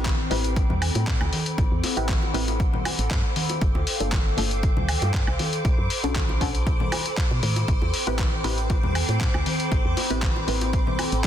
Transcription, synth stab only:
Already playing: C4 E4 G4 B4
0.30 C4 E4 G4 B4
1.97 C4 E4 G4 B4
2.34 C4 E4 G4 B4
4.00 A#3 D4 F4 A4
4.37 A#3 D4 F4 A4
6.03 C#4 D4 F#4 A4
6.41 C#4 D4 F#4 A4
8.07 C4 E4 G4 B4
8.44 C4 E4 G4 B4
10.10 C4 E4 G4 B4
10.47 C4 E4 G4 B4

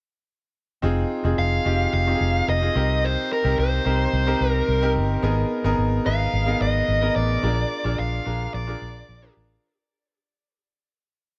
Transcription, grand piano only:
0.82 C4 D#4 F4 G#4
1.24 C4 D#4 F4 G#4
1.65 C4 D#4 F4 G4
2.07 C4 D#4 F4 G4
2.14 G#4
2.61 C4 D#4 F4 G#4
2.75 C4 D#4 G4 A#4
3.44 C4 D#4 G4 A#4
3.85 C4 D#4 G4 A#4
4.26 C4 D#4 G4 A#4
4.81 C4 D#4 G4 A#4
5.22 B3 D#4 G#4 A#4
5.64 B3 D#4 G#4 A#4
6.05 B3 D#4 G#4 B4
6.46 B3 D#4 G#4 A#4
7.01 B3 D#4 G#4 A#4
7.43 D4 F4 G#4 A#4
7.84 D4 F4 G#4 A#4
8.25 D4 F4 G#4 A#4
8.67 D4 F4 G#4 A#4
9.22 D4 F4 G#4 A#4

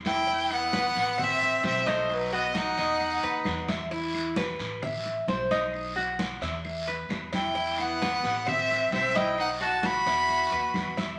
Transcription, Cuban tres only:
0.27 E4
0.73 B4
1.18 E5
1.63 C5
1.86 D#4
2.33 F#4
2.78 D#5
3.23 B4
3.68 E5
3.91 E4
4.37 B4
4.83 E5
5.28 C5
5.51 D#4
5.96 F#4
6.42 E5
6.88 B4
7.33 E5
7.55 E4
8.02 B4
8.47 E5
8.92 C5
9.15 D#4
9.61 F#4
10.07 E5
10.52 B4
10.97 E5

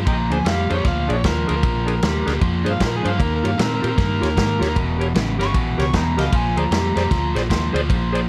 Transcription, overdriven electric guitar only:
0.06 A#2 F3
0.45 A#2 G3
0.70 A#2 G3
0.84 A#2 F3
1.24 A#2 F3
1.49 A#2 F3
1.63 A#2 F3
2.03 A#2 G3
2.27 A#2 G3
2.41 A#2 F3
2.80 A#2 F3
3.04 A#2 F3
3.18 D#3 A#3
3.58 D#3 C4
3.83 D#3 C4
3.98 D#3 A#3
4.36 D#3 A#3
4.62 D#3 A#3
4.76 E2 B2
5.14 E2 C#3
5.39 E2 C#3
5.54 E2 B2
5.93 E2 B2
6.17 E2 B2
6.32 A#2 F3
6.71 A#2 G3
6.95 A#2 G3
7.10 A#2 F3
7.50 A#2 F3
7.74 A#2 F3
7.89 A#2 F3

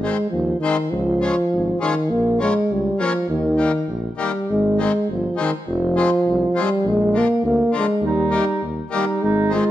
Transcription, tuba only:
Already playing: G#1
0.33 D#2
0.93 C#2
1.52 G#1
2.11 A#1
2.70 C#2
3.28 D#2
3.88 A#1
4.50 G#1
5.08 G1
5.67 F1
6.26 C2
6.84 A#1
7.43 D2
8.01 D#2
8.61 D#2
9.23 G#1

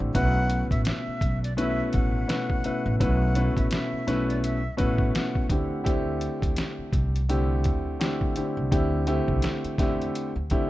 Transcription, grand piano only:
Already playing: D3 A3 C4 E4 G4
0.14 B2 A3 C#4 E4 B4
1.57 B2 A3 C#4 E4 B4
2.28 B2 A3 C#4 E4 B4
2.65 B2 A3 C#4 E4 B4
3.00 B2 A3 C#4 E4 B4
3.35 B2 A3 C#4 E4 B4
4.07 B2 A3 C#4 E4 B4
4.77 B2 A3 C#4 E4 B4
5.50 D3 A3 C4 E4 G4
5.84 D3 A3 C4 E4 G4
7.29 D3 A3 C4 E4 G4
7.99 D3 A3 C4 E4 G4
8.36 D3 A3 C4 E4 G4
8.71 D3 A3 C4 E4 G4
9.07 D3 A3 C4 E4 G4
9.79 D3 A3 C4 E4 G4
10.51 D3 A3 C4 E4 G4

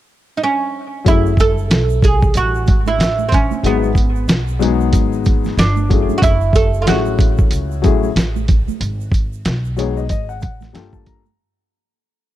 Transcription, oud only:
0.37 D#4
0.44 C#4
1.08 E4
1.40 A4
2.04 G#4
2.37 F#4
2.88 E4
3.29 C4
3.34 C#4
3.66 B3
5.59 D4
6.18 F#4
6.23 E4
6.56 A4
6.82 F4
6.88 F#4

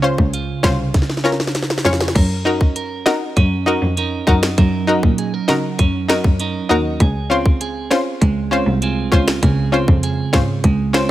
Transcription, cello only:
0.18 C#2
0.64 C2
1.85 F2
2.15 F#2
3.37 F#2
3.82 F2
4.27 F#2
4.58 F#2
5.03 A#2
5.49 C#3
5.79 F#2
6.24 F#2
6.70 D#2
7.00 C#2
8.22 C#2
8.67 C2
9.12 C#2
9.43 C#2
9.88 F2
10.33 G#2
10.64 C#2

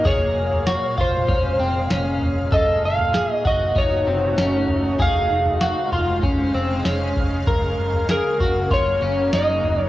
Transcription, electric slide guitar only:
0.07 C#5
1.01 C5
2.54 D#5
2.85 F5
3.33 D#5
3.47 D#5
3.78 C#5
5.02 F5
8.11 A#4
8.73 C#5
9.35 D#5
9.83 C#5

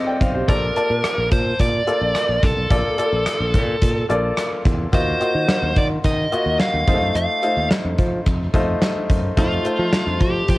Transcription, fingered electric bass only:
0.21 B1
0.49 A#1
0.90 A#2
1.18 A#1
1.32 A#2
1.60 A#2
2.01 A#1
2.29 A#1
2.43 C2
2.57 B1
2.71 A#1
3.13 A#1
3.40 A#1
3.54 A#2
3.82 A#2
4.10 A#1
4.65 E2
4.93 D#2
5.35 D#3
5.62 D#2
5.76 D#3
6.04 D#3
6.46 D#2
6.74 D#2
6.88 F2
7.01 F#2
7.15 F2
7.57 D#2
7.85 F2
7.99 F3
8.26 F2
8.54 F2
9.10 F#2
9.37 F2
9.79 F3
10.07 F2
10.21 F3
10.49 F3

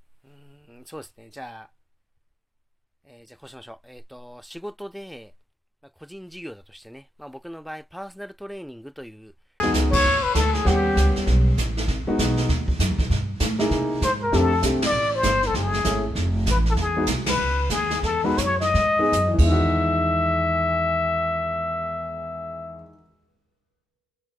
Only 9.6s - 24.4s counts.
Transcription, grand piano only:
9.62 G#3 B3 D#4 F#4
10.65 G3 B3 C#4 F#5
12.07 G#3 B3 D#4 F#4
13.59 A#3 D#4 E4 G#4
14.32 A3 C4 D4 G4
14.62 A3 C4 D4 G4
15.84 A3 C#4 E4 G#4
16.96 G#3 B3 D#4 F#4
18.24 G#3 B3 D#4 F#4
18.99 G#3 B3 D#4 G#4
19.27 E2
19.34 E3
19.39 G#3
19.46 D#3
19.52 F#4

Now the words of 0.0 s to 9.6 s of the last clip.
うん、そうですね、じゃあ、えー、じゃあこうしましょう。えっ、ー、と、仕事で、まあ、個人事業だとしてね、まあ、僕の場合、パーソナルトレーニングという